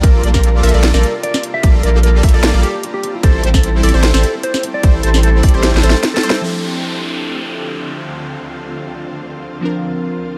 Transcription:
Already playing: ambient pad A#3 F4, harp C4 F4
0.03 sub bass A#1, supersaw synth G3 A#3 F4 A4, ambient pad G3, harp D4, clean electric guitar A#4, synth pluck D5, kick, closed hi-hat
0.14 harp F4
0.23 sub bass A#1, supersaw synth G3 A#3 F4 A4 D5, synth pluck D5, closed hi-hat
0.34 harp G4, clean electric guitar A#4, kick, snare
0.43 harp D4, closed hi-hat
0.63 sub bass A#1, supersaw synth G3 A#3 F4 A4 E5, harp D4, clean electric guitar A#4, synth pluck E5, open hi-hat
0.69 closed hi-hat
0.74 sub bass A#1, supersaw synth G3 A#3 F4 A4 D5, harp F4, synth pluck D5
0.83 snare, closed hi-hat
0.94 sub bass A#1, supersaw synth G3 A#3 F4 A4 D5, harp G4, clean electric guitar A#4, synth pluck D5, snare
1.03 harp D4, closed hi-hat
1.23 harp D4, clean electric guitar D5, closed hi-hat
1.34 harp F4, snare
1.43 closed hi-hat
1.54 harp G4, clean electric guitar E5
1.63 sub bass A#1, supersaw synth G3 A#3 F4 A4 D5, harp D4, synth pluck D5, kick, closed hi-hat
1.83 sub bass A#1, supersaw synth G3 A#3 F4 A4 D5, harp D4, clean electric guitar A#4, synth pluck D5, closed hi-hat
1.94 harp F4
2.03 clean electric guitar A#4, closed hi-hat
2.14 harp G4
2.23 sub bass A#1, harp D4, supersaw synth F4 A4 E5, synth pluck E5, kick, open hi-hat
2.29 closed hi-hat
2.34 sub bass A#1, supersaw synth G3 A#3 F4 A4 D5, clean electric guitar A4, synth pluck D5
2.43 harp D4, snare, closed hi-hat
2.54 sub bass A#1, supersaw synth G3 A#3 F4 A4 D5, harp F4, synth pluck D5
2.63 clean electric guitar G4, closed hi-hat
2.74 harp G4
2.83 harp D4, closed hi-hat
2.94 clean electric guitar G4
3.03 ambient pad A3 C4 G4, harp C4, closed hi-hat
3.14 harp E4
3.23 sub bass A1, supersaw synth G3 C4 E4 A4 C5, clean electric guitar A4, synth pluck C5, kick, closed hi-hat
3.34 harp G4
3.43 sub bass A1, supersaw synth G3 C4 E4 A4 C5, harp C4, synth pluck C5, closed hi-hat
3.54 clean electric guitar A4, kick, snare
3.63 harp C4, closed hi-hat
3.74 harp E4
3.83 sub bass A1, supersaw synth G3 C4 E4 A4 D5, clean electric guitar A4, synth pluck D5, open hi-hat
3.89 closed hi-hat
3.94 sub bass A1, supersaw synth G3 C4 E4 A4 C5, harp G4, synth pluck C5
4.03 harp C4, snare, closed hi-hat
4.14 sub bass A1, supersaw synth G3 C4 E4 A4 C5, clean electric guitar A4, synth pluck C5, snare
4.23 harp C4, closed hi-hat
4.34 harp E4
4.43 clean electric guitar C5, closed hi-hat
4.54 harp G4, snare
4.63 harp C4, closed hi-hat
4.74 clean electric guitar D5
4.83 sub bass A1, supersaw synth G3 C4 E4 A4 C5, synth pluck C5, kick, closed hi-hat
4.94 harp E4
5.03 sub bass A1, supersaw synth G3 C4 E4 A4 C5, clean electric guitar A4, synth pluck C5, closed hi-hat
5.14 harp G4, snare
5.23 harp C4, clean electric guitar A4, closed hi-hat
5.43 sub bass A1, supersaw synth G3 C4 E4 A4 D5, harp C4, synth pluck D5, kick, open hi-hat
5.49 closed hi-hat
5.54 sub bass A1, supersaw synth G3 C4 E4 A4 C5, harp E4, clean electric guitar G4, synth pluck C5
5.63 snare, closed hi-hat
5.74 sub bass A1, supersaw synth G3 C4 E4 A4 C5, harp G4, synth pluck C5, snare
5.83 sub bass A1, supersaw synth G3 C4 E4 A4 C5, harp C4, clean electric guitar A4, synth pluck C5, closed hi-hat
5.90 snare
6.03 harp C4, snare, closed hi-hat
6.14 harp E4, clean electric guitar A4, snare
6.23 supersaw synth G3 C4 E4 A4 C5, synth pluck C5, closed hi-hat
6.30 harp G4, snare
6.41 ambient pad D2 D3 C4 F4, synth keys F3 C4 D4, downlifter
6.45 synth keys A4
9.61 ambient pad C3 A#3 D4, synth keys F3 C4 D4
9.65 synth keys A#4

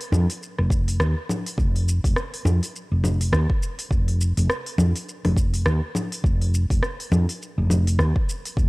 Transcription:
0.01 open hi-hat
0.12 fretless electric bass F2, low conga, shaker
0.30 open hi-hat, shaker
0.43 shaker
0.59 fretless electric bass F1, cross-stick
0.70 kick, shaker
0.88 open hi-hat, shaker
1.00 fretless electric bass D#2, cross-stick, shaker
1.29 low conga, shaker
1.46 open hi-hat, shaker
1.58 fretless electric bass F1, kick, shaker
1.76 open hi-hat
1.88 shaker
2.04 fretless electric bass F1, kick, open hi-hat, shaker
2.16 cross-stick, shaker
2.34 open hi-hat
2.45 fretless electric bass F2, low conga, shaker
2.63 open hi-hat, shaker
2.76 shaker
2.91 fretless electric bass F1
3.04 low conga, shaker
3.21 open hi-hat, shaker
3.32 fretless electric bass D#2, cross-stick, shaker
3.50 kick
3.63 shaker
3.79 open hi-hat, shaker
3.91 fretless electric bass F1, kick, shaker
4.08 open hi-hat
4.21 shaker
4.37 fretless electric bass F1, open hi-hat, shaker
4.50 cross-stick, shaker
4.66 open hi-hat
4.78 fretless electric bass F2, low conga, shaker
4.96 open hi-hat, shaker
5.09 shaker
5.25 fretless electric bass F1, cross-stick, open hi-hat, low conga
5.37 kick, shaker
5.54 open hi-hat, shaker
5.66 fretless electric bass D#2, cross-stick, shaker
5.95 low conga, shaker
6.12 open hi-hat, shaker
6.24 fretless electric bass F1, kick, shaker
6.41 open hi-hat
6.54 shaker
6.70 fretless electric bass F1, kick, open hi-hat, shaker
6.83 cross-stick, shaker
7.00 open hi-hat
7.12 fretless electric bass F2, low conga, shaker
7.29 open hi-hat, shaker
7.42 shaker
7.58 fretless electric bass F1
7.70 low conga, shaker
7.87 open hi-hat, shaker
7.99 fretless electric bass D#2, cross-stick, shaker
8.16 kick
8.29 shaker
8.45 open hi-hat, shaker
8.57 fretless electric bass F1, kick, shaker

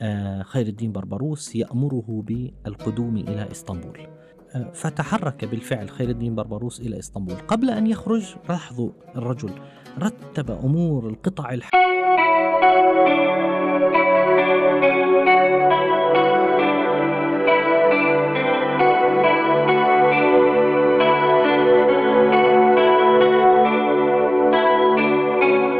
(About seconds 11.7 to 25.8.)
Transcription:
11.73 ambient pad D2 D3 F#3 E4 C#5, clean electric guitar F#4
12.17 clean electric guitar E4
12.62 clean electric guitar F#4
13.06 clean electric guitar D4
13.51 ambient pad F#4
13.94 clean electric guitar E4
14.38 clean electric guitar D4
14.82 clean electric guitar C#4
15.26 ambient pad G3 E4 B4, clean electric guitar F#4
15.70 clean electric guitar E4
16.15 clean electric guitar F#4
16.59 clean electric guitar D4
17.47 clean electric guitar E4
17.91 clean electric guitar D4
18.35 clean electric guitar C4
18.79 ambient pad A3 F#4, clean electric guitar F#4
19.23 clean electric guitar E4
19.68 clean electric guitar F#4
20.12 clean electric guitar D4
21.00 clean electric guitar E4
21.44 clean electric guitar D4
21.88 clean electric guitar C#4
22.32 clean electric guitar F#4
22.77 clean electric guitar E4
23.21 clean electric guitar F#4
23.65 clean electric guitar D4
24.53 clean electric guitar E4
24.97 clean electric guitar D4
25.41 clean electric guitar C#4

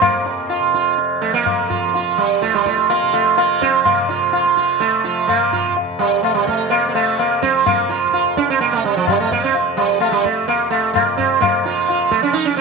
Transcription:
Already playing: tanpura C3 F3
0.00 tanpura F2, sitar A#3, tabla na, tabla ge
0.26 tabla te
0.49 sitar F4, tabla na
0.60 tanpura C3
0.74 sitar F4, tabla ke
0.98 tabla te
1.20 tanpura F3, sitar A3, tabla te
1.34 sitar A#3
1.46 tabla na, tabla ge
1.70 sitar F4, tabla ge
1.81 tanpura F3
1.94 sitar F4, tabla tin
2.18 sitar G3, tabla na
2.42 tanpura F2, sitar A3 F4, tabla te
2.54 sitar G3, tabla te
2.66 sitar A3 F4, tabla ke
2.78 tabla te
2.89 sitar A#3 F4, tabla na
3.03 tanpura C3
3.13 sitar A3 F4, tabla na
3.37 sitar A#3 F4, tabla na
3.61 tanpura F3, sitar C4 F4, tabla ke
3.85 tanpura C3, sitar A#3, tabla na, tabla ge
4.09 sitar F4, tabla te
4.32 sitar F4, tabla na
4.45 tanpura F3
4.57 sitar F4, tabla ke
4.80 sitar A3, tabla te
5.04 tanpura F3, sitar F4, tabla te
5.28 sitar A3, tabla na, tabla ge
5.39 sitar A#3
5.52 sitar F4, tabla ge
5.66 tanpura F2
5.77 tabla tin
5.99 sitar G3, tabla na
6.23 tanpura C3, sitar A3, tabla na
6.34 sitar G3
6.47 sitar A3, tabla ke
6.70 sitar A#3, tabla na
6.85 tanpura F3, sitar A#3
6.95 sitar A3, tabla na
7.19 sitar A#3, tabla na
7.42 tanpura F3, sitar C4, tabla ke
7.66 sitar A#3, tabla na, tabla ge
7.89 sitar F4, tabla te
8.04 tanpura F2
8.13 sitar F4, tabla na
8.37 sitar C#4, tabla ke
8.50 sitar C4
8.60 tanpura C3, sitar A#3, tabla te
8.73 sitar A3
8.84 sitar G3, tabla te
8.96 sitar F3
9.07 sitar G3, tabla na, tabla ge
9.20 tanpura F3, sitar A3
9.31 sitar A#3, tabla ge
9.44 sitar C4
9.55 tabla tin
9.77 sitar G3, tabla na
9.82 tanpura F3
10.00 sitar A3, tabla na
10.09 sitar G3 A3
10.24 sitar A3, tabla ke
10.42 tanpura F2
10.48 sitar A#3, tabla na
10.70 sitar A3, tabla na
10.93 sitar A#3, tabla na, tabla ge
11.01 tanpura C3
11.17 sitar C4, tabla ge
11.40 sitar A#3, tabla na, tabla ge
11.59 tanpura F3
11.65 sitar F4, tabla te
11.88 sitar F4, tabla na
12.11 sitar A3, tabla ke
12.19 tanpura F3, sitar C#4
12.33 sitar D#4, tabla te
12.45 sitar C#4
12.57 sitar C4

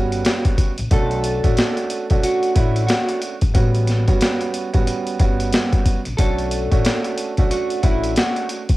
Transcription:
Already playing: upright bass G1, grand piano G3 B3 C#4 F#4
0.12 closed hi-hat
0.25 snare, closed hi-hat
0.45 kick, closed hi-hat
0.58 kick, closed hi-hat
0.78 upright bass A#1, closed hi-hat
0.91 upright bass B1, grand piano A3 C#4 D4 F#4, clean electric guitar A4, kick, closed hi-hat
1.11 closed hi-hat
1.24 closed hi-hat
1.43 upright bass A1, grand piano A3 C#4 D4 F#4, kick, closed hi-hat
1.57 snare, closed hi-hat
1.77 closed hi-hat
1.90 closed hi-hat
2.10 upright bass B1, grand piano A3 C#4 D4 F#4, kick, closed hi-hat
2.23 clean electric guitar F#4, closed hi-hat
2.43 closed hi-hat
2.55 upright bass A1, grand piano A3 C#4 D4 F#4, clean electric guitar E4, kick, closed hi-hat
2.76 closed hi-hat
2.87 clean electric guitar F#4, snare, closed hi-hat
3.09 closed hi-hat
3.22 closed hi-hat
3.41 upright bass G#1, kick, closed hi-hat
3.54 upright bass A1, grand piano G3 B3 C#4 F#4, kick, closed hi-hat
3.75 closed hi-hat
3.87 snare, closed hi-hat
4.08 upright bass G1, grand piano G3 B3 C#4 F#4, kick, closed hi-hat
4.21 snare, closed hi-hat
4.41 closed hi-hat
4.54 closed hi-hat
4.73 upright bass A1, grand piano G3 B3 C#4 F#4, kick, closed hi-hat
4.87 closed hi-hat
5.07 closed hi-hat
5.19 upright bass G1, grand piano G3 B3 C#4 F#4, kick, closed hi-hat
5.40 closed hi-hat
5.53 snare, closed hi-hat
5.73 kick, closed hi-hat
5.86 kick, closed hi-hat
6.05 upright bass A#1, closed hi-hat
6.17 upright bass B1, grand piano A3 C#4 D4 F#4, clean electric guitar A4, kick, closed hi-hat
6.38 closed hi-hat
6.51 closed hi-hat
6.71 upright bass A1, grand piano A3 C#4 D4 F#4, kick, closed hi-hat
6.85 snare, closed hi-hat
7.04 closed hi-hat
7.18 closed hi-hat
7.37 upright bass B1, grand piano A3 C#4 D4 F#4, kick, closed hi-hat
7.51 clean electric guitar F#4, closed hi-hat
7.70 closed hi-hat
7.83 upright bass A1, grand piano A3 C#4 D4 F#4, clean electric guitar E4, kick, closed hi-hat
8.04 closed hi-hat
8.16 clean electric guitar F#4, snare, closed hi-hat
8.36 closed hi-hat
8.49 closed hi-hat
8.69 upright bass G#1, kick, closed hi-hat

